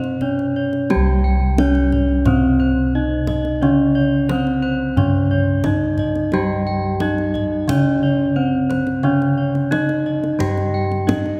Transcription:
Already playing: C3 C4 C5
0.04 kendang slap
0.21 C#4 C#5, kendang low
0.39 kendang slap
0.56 C#5
0.73 kendang slap
0.90 G3 G4 G5, kendang high
0.96 C2
1.24 G5
1.58 C#4 C#5, kendang high
1.75 kendang slap
1.92 C#5, kendang low
2.26 C3 C4 C5, kendang low
2.60 C5
2.94 C#4 D#4 D#5
3.27 D#5, kendang high, kendang low
3.45 kendang slap
3.62 C#3 C#4 C#5
3.95 C#5
4.29 C4 C5, kendang high
4.47 kendang slap
4.62 C5
4.96 G2 C#3 C#4 C#5, kendang low
5.31 C#5
5.64 C#4 D#4 D#5, kendang high, kendang low
5.98 D#5, kendang low
6.15 kendang slap
6.32 G3 G4 G5, kendang high
6.67 G5
7.00 C#4 D#4 D#5, kendang high
7.18 kendang slap
7.34 D#5, kendang low
7.68 C#3 C#4 C#5, kendang low
8.03 C#5
8.36 C4 C#4 C5
8.70 C5, kendang high, kendang low
8.87 kendang slap
9.03 C#3 C#4 C#5
9.22 kendang slap
9.38 C#5
9.55 kendang slap
9.71 C#4 D#4 D#5, kendang high
9.89 kendang slap
10.06 D#5
10.24 kendang slap
10.39 G2 G3 G4 G5, kendang low
10.57 kendang slap
10.74 G5
10.91 kendang slap
11.07 C#4 D#4 D#5, kendang high, kendang low
11.26 kendang slap

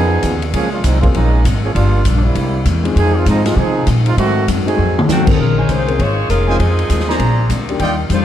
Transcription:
Already playing: F2 C#3 F3 B3 D#4 F4 G#4 A#4
0.23 D#2 C#3 B3 F4 A#4, kick, hi-hat pedal, ride
0.42 ride
0.53 C#2 F#2 F3 A#3 C4 C#4 G#4, kick, ride
0.72 G#3 A#3 C#4 F4
0.83 C2 F#2 F3 G#3 A#3 C4 D#4, kick, hi-hat pedal, ride
1.01 F#3 G#3 A#3 C4 C#4 F4 G#4, kick, ride
1.14 A#1 F#2 F3 G#3 A#3 C4 C#4 D#4, kick, ride
1.45 G#1 F#2 F3 A#3 C4, kick, hi-hat pedal, ride
1.63 F3 A#3 C#4 G#4
1.74 G1 G2 F3 G3 A#3 D4 F4, kick, ride
2.05 A#1 G2 F3 A#3 D4, kick, hi-hat pedal, ride
2.15 D4
2.23 G3 A#3 C4 E4
2.35 C2 C3 G#3 A#3 E4, kick, ride
2.65 E2 C3 G#3 A#3 E4, kick, hi-hat pedal, ride
2.83 F3 G#3 C4 D#4 G#4, ride
2.94 F2 D#3 G#3 C4 D#4 G#4, kick, ride
2.99 F3
3.16 G#3 C4 D#4 F4
3.25 F2 G#2 D#3 F3 G#3 C4 D#4, kick, hi-hat pedal, ride
3.44 F3 G#3 C4 D#4 F4 G#4, snare, ride
3.56 F2 C3 D#3 F3 G#3 C4 D#4 G#4, kick
3.87 F2 A#2 D#3 G#3 C4, kick, hi-hat pedal, ride
4.06 G#3 C4 D#4 F4, ride
4.17 G#2 D#3 F#3 A3 C4 F#4, kick, ride
4.47 F#2 G#2 F#3 A3 C4, kick, hi-hat pedal, ride
4.65 F#3 A3 C4 D#4 F#4 G#4, ride
4.76 F2 G#2 F#3 A3 C4
4.99 mid tom
5.08 D#2 G#2 F#3 A3 C4, snare, hi-hat pedal
5.12 D#3 F#4
5.25 D#3 A#3 C4 C#4 G#4, kick, crash
5.32 F#3 C4 D#4 A4
5.38 A#1 A#2 D#3 G#3 C#4 F4 A#4, kick
5.57 D#4 C5 C#5 G#5
5.69 C2 A#2 D#3 G#3 C#4 F4 C5, kick, hi-hat pedal, ride
5.87 D#3 A#3 C4 C#4 G#4, ride
5.99 G#1 A#2 D#3 G#3 C#4 F4 C5 C#5, kick, ride
6.29 F1 A#2 D#3 G#3 C#4 F4 A#4, kick, hi-hat pedal, ride
6.47 F3 G#3 C4 D#4 F4 G#4 C5 D#5 G#5
6.58 F2 D#3 F3 G#3 C4 D#4 G#4, kick, ride
6.79 ride
6.90 D#2 F2 D#3 G#3 C4, kick, hi-hat pedal, ride
7.00 snare
7.08 F3 A#3 C4 D4 G#4 C5 D5 A#5, snare
7.19 A#1 A#2 G#3 C4 D4, kick, ride
7.49 D2 A#2 G#3 C4 D4, kick, hi-hat pedal, ride
7.69 D#3 G3 A#3 D4 G4, ride
7.79 D#2 D#3 G3 D4 F4 D5 D#5 G5, kick, ride
8.09 F2 D#3 G3 A3 D4 F4 C5, kick, hi-hat pedal, ride

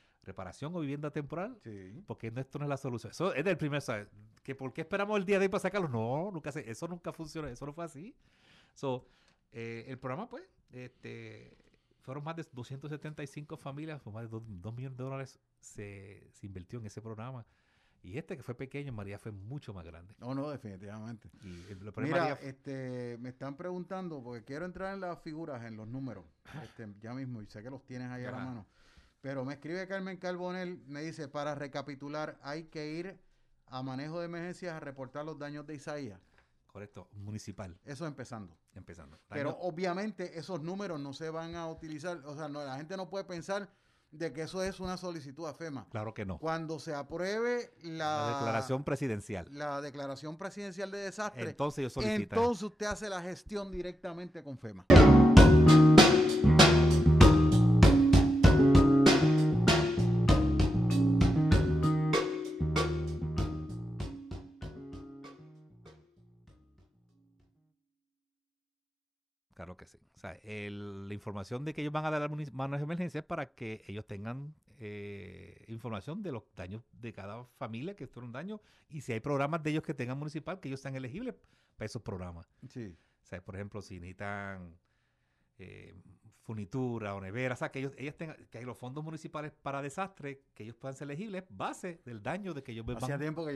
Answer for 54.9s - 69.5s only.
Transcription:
Already playing: D#2
54.90 D#3 G#3 C#4 F#4
54.96 kick
55.05 C#2 A#3
55.37 D#2 F#4, kick, closed hi-hat
55.51 D#2
55.66 D#3 D#4, snare, closed hi-hat
55.98 F#4, snare, closed hi-hat
56.29 closed hi-hat
56.44 D#2
56.59 F4, snare, closed hi-hat
56.90 closed hi-hat
57.06 D#2
57.21 D#4, kick, closed hi-hat
57.51 A#1, closed hi-hat
57.82 C#4, kick, closed hi-hat
58.13 kick, closed hi-hat
58.43 D#2 F#4, kick, closed hi-hat
58.59 C#3
58.75 D#4, kick, closed hi-hat
59.06 F#4, snare, closed hi-hat
59.21 D#3
59.38 closed hi-hat
59.52 A#1
59.67 D#2 F4, snare, closed hi-hat
59.97 A#1, closed hi-hat
60.28 C#2 D#4, kick, snare, closed hi-hat
60.59 kick, closed hi-hat
60.74 A#1
60.90 C#4, closed hi-hat
61.20 kick, closed hi-hat
61.36 D#3
61.51 D#2 F#4, kick, closed hi-hat
61.68 D#2
61.83 D#3 D#4, closed hi-hat
62.13 F#4, cross-stick, closed hi-hat
62.44 closed hi-hat
62.60 D#2
62.76 F4, cross-stick, closed hi-hat
63.07 closed hi-hat
63.22 D#2
63.37 D#4, kick, closed hi-hat
63.69 A#1, closed hi-hat
63.99 C#4, kick, closed hi-hat
64.31 kick, closed hi-hat
64.61 D#2 F#4, kick, closed hi-hat
64.76 C#3
64.92 D#4, kick, closed hi-hat
65.23 F#4, cross-stick, closed hi-hat
65.39 D#3
65.55 closed hi-hat
65.70 A#1
65.85 D#2 F4, cross-stick, closed hi-hat
66.16 A#1, closed hi-hat
66.47 C#2 D#4, kick, closed hi-hat
66.78 kick, closed hi-hat
66.94 A#1
67.08 C#4, closed hi-hat
67.39 kick, closed hi-hat
67.55 D#3

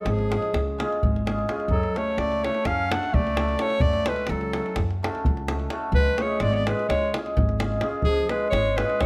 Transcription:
Already playing: G#3
0.01 F#3 A4
0.05 G#1 F3, davul high
0.11 G#4
0.19 davul high
0.29 G#3 C#4 F4 G#4, davul high
0.42 davul high
0.54 C#2, davul high, davul low
0.78 G#3 C#4 F4 G#4, davul high
0.93 davul high
1.03 G#1, davul low
1.16 davul high
1.26 G#3 C#4 F4 G#4, davul high
1.39 davul high
1.48 G#3 C#4 F4 G#4, davul high
1.60 davul high
1.68 F#2 F#3 A4, davul low
1.83 davul high
1.94 A3 C#4 F#4 A4 C#5, davul high
2.18 C#2 A3 D5, davul high
2.32 davul high
2.43 A3 C#4 F#4 A4 C#5, davul high
2.55 davul high
2.65 F#2 C#4 F5, davul high, davul low
2.90 A3 C#4 D4 F#4 A4 F#5, davul high
3.03 davul high
3.13 C#2 A3 D5, davul low
3.27 davul high
3.37 A3 C#4 F#4 A4, davul high
3.49 davul high
3.58 A3 C#4 F#4 A4, davul high
3.62 C#5
3.70 davul high
3.80 F#2 A3 D5, davul low
3.94 davul high
4.05 G#3 A3 C#4 F#4 A4 B4, davul high
4.16 davul high
4.27 C#2 F#3 A4, davul high
4.41 davul high
4.53 A3 C#4 F#4, davul high
4.58 A4
4.66 davul high
4.76 F#2, davul high, davul low
4.91 davul high
5.03 A3 C#4 F#4 A4, davul high
5.15 davul high
5.25 C#2, davul low
5.37 davul high
5.48 A3 C#4 F#4 A4, davul high
5.60 davul high
5.70 A3 C#4 F#4 A4, davul high
5.92 C#2 G#3 B4, davul low
6.07 davul high
6.17 G#3 A3 C#4 F4 G#4, davul high
6.22 C#5
6.40 G#1 G#3 D5, davul high
6.48 A3 B3 C#5
6.54 D5, davul high
6.66 G#3 C#4 F4 G#4 B4, davul high
6.79 davul high
6.87 C#2 G#3 C#5, davul high, davul low
7.14 G#3 C#4 F4 G#4, davul high
7.26 davul high
7.37 G#1, davul low
7.49 davul high
7.60 G#3 C#4 F4 G#4, davul high
7.72 davul high
7.81 G#3 C#4 F4 G#4, davul high
8.02 C#2 F3 G#4, davul low
8.17 davul high
8.29 G#3 C#4 F4 G#4 B4, davul high
8.50 G#1 C#5, davul high
8.54 G#3
8.65 davul high
8.76 G#3 C#4 F4 G#4 B4, davul high
8.82 G#3
8.90 davul high
9.01 C#2 C#5, davul high, davul low

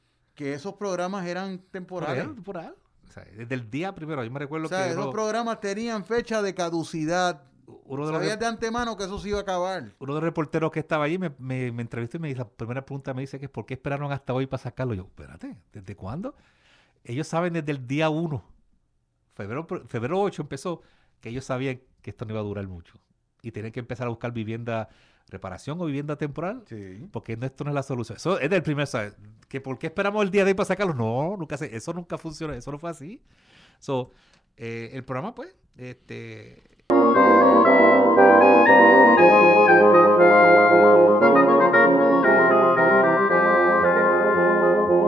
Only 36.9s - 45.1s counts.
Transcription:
Already playing: A#2
36.90 C#4 F4 C#5 A#5
37.02 A#3 C#4 C#6
37.14 G2 C4 G4 C5 A#5
37.28 A#3 E4 C6
37.40 C4 G4 C#5 A#5
37.53 A#3 E4 C6
37.65 G2 C4 G4 E5 A#5
37.78 A#3 E4 C6
37.91 C4 G4 A#5
38.03 A#3 E4 C6
38.16 G2 C4 G4 G5 A#5
38.29 A#3 E4 C6
38.40 C4 G4 G#5 A#5
38.54 A#3 E4 C6
38.66 G2 C4 G4 A#5
38.79 A#3 E4 C6
38.92 C4 G4 A#5
39.04 A#3 E4 C6
39.17 G#2 F3 F4 G#5
39.30 G#3 G#4 C6
39.41 F3 F4 G#5
39.54 G#3 G#4 C6
39.67 G#2 F3 F4 G5 G#5
39.80 G#3 G#4 C6
39.93 F3 F4 D#5 G#5
40.05 G#3 G#4 C6
40.17 G#2 F3 F4 F5 G#5
40.30 G#3 G#4 C6
40.42 F3 F4 G#5
40.55 G#3 G#4 C6
40.69 G#2 F3 F4 G#5
40.81 G#3 G#4 C6
40.95 F3 F4 G#5
41.07 G#3 G#4 C6
41.20 C#3 A#3 F4 F5 C#6
41.33 F3 C#4 D#5 A#5
41.46 A#3 F4 C#5 C#6
41.60 F3 C#4 C5 A#5
41.72 C#3 A#3 F4 A#4 C#6
41.85 F3 C#4 A#5
41.98 A#3 F4 C#5 C#6
42.11 F3 C#4 A#5
42.24 C3 G#3 F4 A#4 G#5
42.37 F3 G#4 C6
42.49 G#3 F4 G#4 G#5
42.62 F3 G#4 C6
42.76 C3 E3 E4 A#4 A#5
42.89 G3 G4 C6
43.03 E3 E4 G4 A#5
43.16 G3 G4 C6
43.29 F2 F3 F4 G4 G#5
43.42 G#3 G#4 C6
43.55 F3 F4 G#5
43.69 G#3 G#4 C6
43.82 F2 F3 F4 C5 G#5
43.94 G#3 A#4 C6
44.08 F3 G#4 G#5
44.22 G#3 G4 C6
44.34 F2 F3 F4 G#5
44.48 G#3 C6
44.62 F3 G#4 G#5
44.74 G#3 C6
44.88 F2 F3 F4 G#5
45.01 G#3 C6

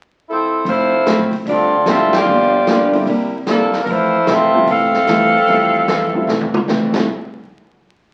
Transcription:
0.28 F3 C4 E4 A4
0.65 F1 F3 A3 C4 E4 F4 C5, open hi-hat
1.06 F3 A3 C4 E4, snare, closed hi-hat
1.19 A1
1.32 C2, open hi-hat
1.45 D2 D3 G3 C4 F4 A4 D5, open hi-hat
1.86 G#1 D3 F3 G3 A3 C4 E4 F4 A4 E5, snare, closed hi-hat
2.13 A#3 F4 G4 D5, snare, ride
2.25 G1 G2 F3 A#3
2.29 D4
2.67 G2 F3 A#3 D4, snare, closed hi-hat
2.93 D3 G3 A#3 C4 E4, open hi-hat
3.05 C2 C3 G3 A#3 E4, open hi-hat
3.47 C3 F3 G3 A#3 D4 E4 A4, snare, closed hi-hat
3.73 snare, open hi-hat
3.83 F2 A#4, open hi-hat
3.88 F2 E3 A3 C4 E4 F4 C5
4.26 F2 C3 E3 A3 C4 F4 A4 E5, snare, closed hi-hat
4.54 F3 G3 A3 C4 E4
4.66 C2 F2 E3 A3 C4 E5 F5, open hi-hat
4.70 A4
4.94 snare
5.07 E2 F2 E3 F3 G3 A3 C4 E4, snare, closed hi-hat
5.47 F2 E3 F3 G3 A3 C4, open hi-hat
5.87 F2 E3 A3 C4, snare, closed hi-hat
6.14 F3 G3 A3 C4 E4
6.27 C2 F2 E3 A3 C4, snare
6.41 floor tom
6.54 mid tom
6.68 F2 E3 A3 C4, snare
6.93 F1 F2 E3 F3 G3 A3 C4 E4, kick, snare, crash

